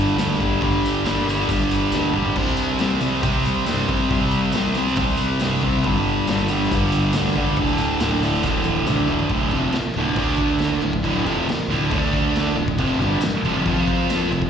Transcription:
Already playing: G1 G2 D3 G3
0.17 D2 G2 D3 G3, snare, open hi-hat, tambourine
0.39 G1 G2 D3 G3, kick, tambourine
0.61 G1 G2 D3 G3, kick, open hi-hat
0.85 tambourine
1.05 G1 G2 D3 G3, snare, open hi-hat, tambourine
1.28 G2 D3 G3, tambourine
1.40 snare
1.49 G1 G2 D3 G3, kick, open hi-hat, tambourine
1.71 G1, tambourine
1.92 D2 G2 D3 G3, snare, tambourine
2.13 G1 G2 D3 G3, mid tom
2.25 floor tom
2.36 C2 C3 G3 C4, kick, open hi-hat, crash
2.57 tambourine
2.79 C2 C3 G3 C4, snare, open hi-hat, tambourine
2.92 snare
3.01 C3 G3 C4, tambourine
3.14 snare
3.22 C2 C3 G3 C4, kick, open hi-hat, tambourine
3.45 C2, tambourine
3.66 C3 G3 C4, snare, open hi-hat, tambourine
3.70 G2
3.88 C2 C3 G3 C4, kick, tambourine
4.10 C2 C3 G3 C4, kick, open hi-hat
4.31 tambourine
4.52 C2 C3 G3 C4, snare, open hi-hat, tambourine
4.75 C3 G3 C4, tambourine
4.88 snare
4.96 C2 C3 G3, kick, open hi-hat, tambourine
5.00 C4
5.17 C2, tambourine
5.39 G2 C3 G3 C4, snare, open hi-hat, tambourine
5.62 C2 C3 G3 C4, kick, tambourine
5.83 G1 G2 D3 G3, kick, open hi-hat
6.27 G1 G2 D3 G3, snare, open hi-hat, tambourine
6.48 G2 D3 G3, tambourine
6.63 snare
6.71 G1 G2 D3 G3, kick, open hi-hat, tambourine
6.92 G1, tambourine
7.12 D2 G2, snare, open hi-hat, tambourine
7.18 D3 G3
7.35 C#2 G2 D3 G3, kick, tambourine
7.56 D1, kick, open hi-hat, tambourine
7.60 D2 A2 D3
7.78 tambourine
8.00 D1 D2 A2 D3, snare, open hi-hat, tambourine
8.22 D2 A2 D3, tambourine
8.34 snare
8.43 D1 D2 A2 D3, kick, snare, tambourine
8.64 D1, high tom, tambourine
8.87 A1 D2 A2 D3, mid tom, tambourine
8.97 mid tom
9.07 D1 D2 A2 D3, floor tom, tambourine
9.19 floor tom
9.29 D1 D2 A2 D3, kick, crash
9.51 F1 F2 C3 F3, crash
9.72 muted fingered electric bass stroke, muted distorted electric guitar stroke, snare, crash
9.93 D1 D2, crash
9.98 A2 D3
10.16 D2 D3 A3 D4, kick, crash
10.36 kick, crash
10.59 snare, crash
10.82 D1 D2 A2, crash
10.93 kick
11.04 D1 D2 A2 D3, kick, crash
11.25 F1 F2 C3 F3, crash
11.47 muted distorted electric guitar stroke, muted fingered electric bass stroke, snare, crash
11.68 D1 D2 A2 D3, crash
11.90 D2 D3 A3 D4, kick, crash
12.13 kick, crash
12.36 snare, crash
12.55 D1 D2 A2, crash
12.68 kick
12.78 F1 F2 C3 F3, kick, crash
12.99 G1 G2 D3 G3, crash
13.21 muted distorted electric guitar stroke, snare, tambourine, crash
13.43 F1 F2 C3 F3, crash
13.65 F2 F3 C4 F4, kick, crash
13.88 kick, crash
14.10 snare, tambourine, crash
14.31 F1 F2 C3, crash
14.42 kick

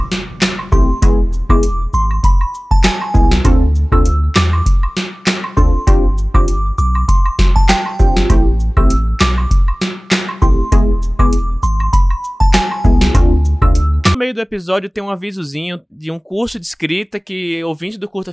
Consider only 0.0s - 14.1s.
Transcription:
Already playing: impact
0.12 snare, cabasa
0.42 snare, clap, closed hi-hat
0.59 high woodblock
0.72 A1 A3 C4 E4 G4 C6, kick, cabasa
1.02 E1 G#3 B3 E4 G#4, kick, closed hi-hat, high woodblock
1.33 cabasa
1.49 E1 G#3 B3 E4 G#4 D6, kick, high woodblock
1.63 closed hi-hat
1.93 G#1 C6, cabasa
2.11 high woodblock
2.24 B5, kick, closed hi-hat
2.41 high woodblock
2.54 cabasa
2.71 A5, kick
2.84 G#5, snare, clap, closed hi-hat
3.01 high woodblock
3.14 C2 G#3 B3 E4 G#4, kick, cabasa
3.31 snare
3.44 D2 C4 D4 F4 A4, kick, closed hi-hat, high woodblock
3.75 cabasa
3.92 D2 C4 D4 F4 A4 E6, kick, high woodblock
4.05 closed hi-hat
4.35 E2 D6, snare, clap, cabasa
4.53 high woodblock
4.66 kick, closed hi-hat
4.83 high woodblock
4.97 snare, cabasa
5.27 snare, clap, closed hi-hat
5.44 high woodblock
5.57 D2 C4 D4 F4 A4 C6, kick, cabasa
5.87 G1 C4 D4 F4 G4, kick, closed hi-hat, high woodblock
6.18 cabasa
6.34 G1 C4 D4 F4 G4 D6, kick, high woodblock
6.48 closed hi-hat
6.78 B1 D6, cabasa
6.95 high woodblock
7.08 C6, kick, closed hi-hat
7.26 high woodblock
7.39 kick, snare, cabasa
7.56 A5, kick
7.69 G5, snare, clap, closed hi-hat
7.86 high woodblock
7.99 G1 C4 D4 F4 G4, kick, cabasa
8.16 snare
8.30 A1 A3 C4 E4 G4, kick, closed hi-hat, high woodblock
8.60 cabasa
8.77 A1 A3 C4 E4 G4 E6, kick, high woodblock
8.90 closed hi-hat
9.20 B1 D6, snare, clap, cabasa
9.38 high woodblock
9.51 kick, closed hi-hat
9.68 high woodblock
9.81 snare, cabasa
10.11 snare, clap, closed hi-hat
10.29 high woodblock
10.42 A1 A3 C4 E4 G4 C6, kick, cabasa
10.72 E1 G#3 B3 E4 G#4, kick, closed hi-hat, high woodblock
11.02 cabasa
11.19 E1 G#3 B3 E4 G#4 D6, kick, high woodblock
11.33 closed hi-hat
11.63 G#1 C6, cabasa
11.80 high woodblock
11.93 B5, kick, closed hi-hat
12.10 high woodblock
12.24 cabasa
12.40 A5, kick
12.54 G#5, snare, clap, closed hi-hat
12.71 high woodblock
12.84 C2 G#3 B3 E4 G#4, kick, cabasa
13.01 snare
13.14 D2 A3 C4 D4 F4, kick, closed hi-hat, high woodblock
13.45 cabasa
13.62 D2 A3 C4 D4 F4 E6, kick, high woodblock
13.75 closed hi-hat
14.05 E2 D6, snare, clap, cabasa

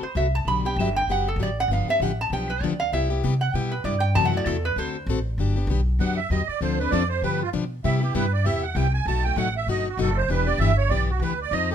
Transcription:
0.01 C5, muted upright bass stroke
0.15 C2 D3 A3 C4 F#4 A4 E5
0.35 A5
0.45 B1 D3 F#3 B3 D4 G4 B5
0.65 B3 D4 G4 G5
0.76 G1 D3 F#3 B3
0.80 D4 G4 E5
0.96 G5
1.07 F#1 D3 F#3 B3 D4 G4 F#5
1.28 A4
1.36 A1 D3 F#3 B3 D4
1.40 G4 D5
1.60 F#5
1.68 G1 D3 F3 B3 D4 G4
1.73 F5
1.87 B3 D4 G4 E5, muted upright bass stroke
2.00 A1 D3 F3 B3 D4 G4 F#5
2.21 A5
2.30 B1 D3 F3 B3 D4 G4 G5
2.50 B4
2.61 D2 D3 F3 B3 D4 G4 D5
2.80 F5
2.92 C2 C3 G3 B3 E4 G4 E5
3.10 B3 E4 G4
3.24 C3 G3 B3 E4 G4
3.41 F#5
3.54 B2 C3 G3 B3 E4 G4 G5
3.71 B4
3.84 G2 C3 G3 B3 E4 G4 D5
4.00 G5
4.15 F#2 C3 E3 A3 E4 F#4 A5
4.25 F#5
4.32 A3 E4 F#4
4.37 D5
4.45 E2 C3 E3 A3 E4 F#4 A4
4.65 B4
4.76 D2 D3 A3 C4 F#4 A4 C5
5.06 A1 D3 A3 C4 F#4 A4
5.38 G1 D3 F#3 B3 D4 G4
5.56 B3 D4 G4
5.67 B1 D3 F#3 B3 D4
5.71 G4
5.99 F#2 D3 F#3 B3 D4 G4 F#5
6.17 E5
6.30 E2 D3 F#3 B3 D4 G4 D#5
6.47 D5, muted upright bass stroke
6.61 D2 D3 F3 C4 D4 A4 C5
6.79 C4 D4 A4 B4
6.91 F2 D3 F3 C4 D4 A4 D5
7.09 C5
7.22 G2 D3 F3 B3 D4 G4 B4
7.42 F4
7.53 B2 D3 F3 B3 D4 G4
7.84 C3 G3 B3 E4 G4 E5
8.01 B3 E4 G4
8.14 G2 C3 G3 B3 E4 G4 B4
8.33 D5
8.44 E2 C3 G3 B3 E4 G4 E5
8.63 F#5
8.75 C2 C3 G3 B3 E4 G4 G5
8.93 G#5
9.06 B1 B2 F#3 A3 D#4 F#4 A5
9.24 A3 D#4 F#4 G5
9.36 A1 B2 F#3 A3 D#4 F#4 F#5
9.57 E5
9.67 G1 B2 F#3 A3 D#4 F#4 D#5
9.88 F#4
9.97 F#1 B2 F#3 A3 D#4 F#4 A4
10.17 C5
10.28 E1 E3 B3 D4 G4 B4
10.46 B3 D4 G4 D5
10.58 G1 E3 B3 D4 G4 E5
10.77 C#5
10.89 B1 E3 B3 D4 G4 D5
11.10 F#4
11.20 D2 E3 B3 D4 G4 B4
11.42 D5
11.51 F2 F3 C4 D#4 A4 D#5
11.71 G4 A4

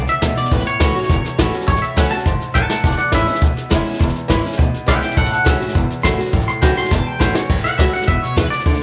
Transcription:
Already playing: C#3
0.08 E5, muted upright bass stroke, snare
0.22 D2 B2, kick, snare, hi-hat pedal
0.37 D5, muted upright bass stroke, snare
0.45 snare
0.52 A1 A2 B4, kick, snare
0.59 snare
0.66 C#5, snare
0.80 C#2 E3 A3 C#4 F#4, kick, snare, hi-hat pedal
0.95 C#4 F#4, snare
1.03 snare
1.09 F#1 E2, kick, snare
1.24 snare
1.38 A1 E3 A3 C#4 F#4, kick, snare, hi-hat pedal
1.52 C#4 F#4, muted upright bass stroke, snare
1.61 snare
1.68 A1 A2 C#5, kick, snare
1.75 snare
1.82 E5, muted upright bass stroke, snare
1.96 C#2 E3 A3 C#4 F#4 F#5, kick, snare, hi-hat pedal
2.11 C#4 F#4 A5, snare
2.19 snare
2.26 F#1 G#2, kick, snare
2.40 muted upright bass stroke, snare
2.54 A1 F#2 F#5 A5, kick, snare, hi-hat pedal
2.69 F#5 A5, snare
2.84 E1 E2 D5 F#5, kick, snare
2.91 snare
2.98 D5 F#5, snare
3.12 G#1 E3 G#3 C#4 E4 E5, kick, snare, hi-hat pedal
3.27 C#4 E4, muted upright bass stroke, snare
3.35 snare
3.42 D2 B2, kick, snare
3.56 muted upright bass stroke, snare
3.70 E1 E3 G#3 C#4 E4, kick, snare, hi-hat pedal
3.84 C#4 E4, muted upright bass stroke, snare
3.93 snare
3.99 E1 E2, kick, snare
4.08 snare
4.15 snare
4.28 G#1 E3 G#3 C#4 E4, kick, snare, hi-hat pedal
4.43 C#4 E4, snare
4.52 snare
4.57 D2 B2, kick, snare
4.74 muted upright bass stroke, snare
4.86 B1 E3 G#3 C#4 E4 E5 G5, kick, snare, hi-hat pedal
5.01 C#4 E4 E5 G5, muted upright bass stroke, snare
5.10 snare
5.17 A1 A2 A4 F#5, kick, snare
5.25 snare
5.31 A4 F#5, muted upright bass stroke, snare
5.45 C#2 E3 A3 C#4 F#4 E5, kick, snare, hi-hat pedal
5.60 C#4 F#4, muted upright bass stroke, snare
5.68 snare
5.75 F#1 E2, kick, snare
5.90 snare
6.03 A1 E3 A3 C#4 F#4 C6, kick, snare, hi-hat pedal
6.18 C#4 F#4, muted upright bass stroke, snare
6.26 snare
6.33 A1 A2, kick, snare
6.40 snare
6.48 C6, muted upright bass stroke, snare
6.61 C#2 E3 A3 C#4 F#4 G5, kick, snare, hi-hat pedal
6.75 C#4 F#4 C6, muted upright bass stroke, snare
6.84 snare
6.91 F#1 E2 A5, kick, snare
7.07 G5
7.19 A1 E3 A3 C#4 F#4 C5, kick, snare, hi-hat pedal
7.34 C#4 F#4 C#5, muted upright bass stroke, snare
7.50 A1 A2, kick, snare, crash
7.57 snare
7.64 F#5, muted upright bass stroke, snare
7.78 C#2 E3 A3 C#4 F#4 E5, kick, snare, hi-hat pedal
7.93 C#4 F#4 F#5, muted upright bass stroke, snare
8.02 snare
8.07 F#1 B2 E5, kick, snare
8.22 C#5, muted upright bass stroke, snare
8.36 E2 C#3 B4, kick, snare, hi-hat pedal
8.50 D5, snare
8.59 snare
8.66 D2 D3, kick, snare
8.74 snare

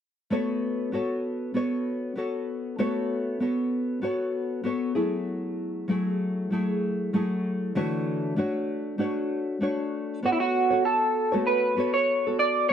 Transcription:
0.30 A3 B3 F#4 A4 C#5
0.92 B3 F#4 A4 C#5
1.54 B3 F#4 A4 C#5
2.15 B3 F#4 A4 C#5
2.78 A3 B3 F#4 A4 C#5
3.40 B3 F#4 A4 C#5
4.02 B3 F#4 A4 C#5
4.64 B3 F#4 A4 C#5
4.95 F#3 A3 E4 G#4
5.88 F#3 A3 E4 G#4
6.50 F#3 A3 E4 G#4
7.13 F#3 A3 E4 G#4
7.75 D3 E3 A3 D4 F#4 C#5
8.36 A3 D4 F#4 C#5
8.98 A3 D4 F#4 C#5
9.61 A3 D4 F#4 C#5
10.23 B3 F#4 A4 C#5
10.32 E4
10.40 F#4
10.70 F#4 A4 C#5
10.85 A4
11.32 A3 B3 F#4 A4 C#5
11.47 B4
11.76 B3 F#4 A4 C#5
11.94 C#5
12.27 F#4 A4
12.39 D5
12.69 C#5

